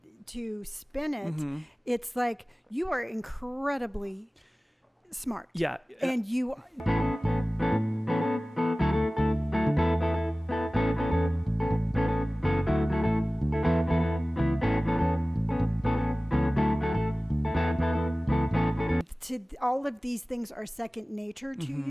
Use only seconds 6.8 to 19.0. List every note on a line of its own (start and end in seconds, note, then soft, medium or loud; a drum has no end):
6.86 7.08 A1 medium
6.86 7.00 E3 medium
6.86 7.00 B3 medium
6.86 7.00 C#4 medium
6.86 6.99 A4 medium
7.00 7.14 B3 soft
7.00 7.14 C#4 medium
7.00 7.13 A4 medium
7.24 7.68 A1 medium
7.24 7.39 C#4 medium
7.24 7.38 A4 medium
7.28 7.40 B3 soft
7.60 7.75 E3 medium
7.60 7.75 B3 medium
7.60 7.76 C#4 medium
7.60 7.76 A4 medium
7.72 8.65 A2 medium
8.07 8.20 E3 medium
8.07 8.21 B3 medium
8.07 8.22 C#4 medium
8.07 8.20 A4 medium
8.21 8.36 B3 soft
8.21 8.35 C#4 medium
8.21 8.35 A4 medium
8.56 8.71 E3 medium
8.56 8.72 B3 medium
8.56 8.72 A4 medium
8.79 9.02 D2 medium
8.79 8.93 F#3 medium
8.79 8.93 A3 medium
8.79 8.92 E4 medium
8.79 8.92 A4 medium
8.93 9.08 A3 soft
8.93 9.07 E4 soft
8.93 9.07 A4 medium
9.17 9.62 D2 medium
9.17 9.32 A3 soft
9.17 9.32 E4 medium
9.17 9.31 A4 medium
9.52 9.68 F#3 medium
9.52 9.68 A3 medium
9.52 9.69 E4 medium
9.52 9.69 A4 medium
9.66 9.76 D3 medium
9.77 10.70 E2 loud
9.77 9.92 B3 medium
9.77 9.93 E4 medium
9.77 9.93 A4 medium
10.00 10.14 B3 medium
10.00 10.14 E4 medium
10.00 10.13 A4 medium
10.14 10.29 E4 soft
10.14 10.28 A4 medium
10.49 10.64 B3 medium
10.49 10.65 E4 medium
10.49 10.66 A4 medium
10.73 11.08 A1 medium
10.73 10.89 E3 medium
10.73 10.90 B3 medium
10.73 10.90 C#4 medium
10.73 10.90 A4 medium
10.96 11.10 E3 medium
10.96 11.11 B3 medium
10.96 11.11 C#4 medium
10.96 11.10 A4 medium
11.11 11.44 E2 medium
11.11 11.26 B3 soft
11.11 11.26 C#4 medium
11.11 11.25 A4 medium
11.46 11.69 A1 medium
11.60 11.74 B3 soft
11.60 11.74 C#4 soft
11.60 11.74 A4 medium
11.70 11.93 A1 medium
11.94 12.39 A1 medium
11.94 12.08 E3 medium
11.94 12.09 B3 medium
11.94 12.08 C#4 medium
11.94 12.07 A4 medium
12.08 12.23 B3 soft
12.08 12.22 C#4 medium
12.08 12.22 A4 medium
12.43 12.66 F#1 medium
12.43 12.59 E3 medium
12.43 12.59 B3 medium
12.43 12.60 C#4 medium
12.43 12.60 A4 medium
12.67 13.02 D2 medium
12.67 12.83 F#3 medium
12.67 12.83 A3 medium
12.67 12.83 E4 medium
12.67 muted clean electric guitar stroke medium
12.90 13.04 F#3 medium
12.90 13.05 A3 medium
12.90 13.04 E4 medium
12.90 13.02 A4 medium
13.04 13.38 A1 medium
13.04 13.19 A3 soft
13.04 13.19 E4 medium
13.04 13.18 A4 medium
13.41 13.63 D2 medium
13.52 13.64 A3 soft
13.52 13.64 E4 soft
13.52 13.64 A4 soft
13.63 13.88 E2 medium
13.63 13.79 E3 medium
13.63 13.80 B3 medium
13.63 13.80 E4 medium
13.63 13.80 A4 medium
13.87 14.34 E2 medium
13.87 14.01 E3 medium
13.87 14.02 B3 medium
13.87 14.01 E4 medium
13.87 13.99 A4 medium
14.00 14.17 B3 soft
14.00 14.16 E4 medium
14.00 14.15 A4 medium
14.36 14.61 C#2 medium
14.36 14.52 E3 medium
14.36 14.53 B3 medium
14.36 14.54 E4 medium
14.36 muted clean electric guitar stroke medium
14.61 14.97 A1 medium
14.61 14.77 E3 medium
14.61 14.77 B3 medium
14.61 14.78 C#4 medium
14.61 14.78 A4 medium
14.85 14.99 E3 medium
14.85 15.00 B3 medium
14.85 15.00 C#4 medium
14.85 14.98 A4 medium
14.99 15.33 E2 medium
14.99 15.14 B3 soft
14.99 15.14 C#4 medium
14.99 15.13 A4 medium
15.36 15.57 A1 medium
15.49 15.63 B3 soft
15.49 15.63 C#4 medium
15.49 15.62 A4 soft
15.59 15.82 A1 medium
15.83 16.28 A1 medium
15.83 15.97 E3 medium
15.83 15.97 B3 medium
15.83 15.97 C#4 medium
15.83 15.96 A4 medium
15.97 16.12 B3 soft
15.97 16.11 C#4 soft
15.97 16.10 A4 medium
16.31 16.55 C#2 medium
16.31 16.47 E3 medium
16.31 16.47 B3 medium
16.31 16.48 C#4 medium
16.31 16.48 A4 medium
16.56 16.91 D2 medium
16.56 16.72 F#3 medium
16.56 16.72 A3 medium
16.56 16.72 E4 medium
16.56 16.73 A4 medium
16.81 16.94 F#3 medium
16.81 16.94 A3 medium
16.81 16.95 E4 medium
16.81 16.93 A4 medium
16.94 17.27 A1 medium
16.94 17.09 A3 soft
16.94 17.08 A4 medium
17.30 17.52 D2 medium
17.45 17.55 A3 soft
17.45 17.55 E4 soft
17.45 17.55 A4 medium
17.54 17.76 E2 medium
17.54 17.69 E3 medium
17.54 17.70 B3 medium
17.54 17.70 E4 medium
17.54 17.71 A4 medium
17.78 18.23 E2 medium
17.78 17.92 E3 medium
17.78 17.93 B3 medium
17.78 17.93 E4 medium
17.83 17.92 A4 medium
17.93 18.07 B3 soft
17.93 18.07 E4 medium
17.93 18.06 A4 soft
18.27 18.49 C#2 medium
18.27 18.43 E3 medium
18.27 18.44 B3 medium
18.31 18.44 E4 medium
18.31 18.45 A4 medium
18.51 18.85 A1 medium
18.51 18.68 E3 medium
18.51 18.68 B3 medium
18.51 18.68 C#4 medium
18.56 18.69 A4 medium
18.77 18.89 E3 medium
18.77 18.90 C#4 medium
18.77 18.88 A4 medium
18.89 19.01 E2 medium
18.89 19.01 B3 soft
18.89 19.01 C#4 medium
18.89 19.01 A4 medium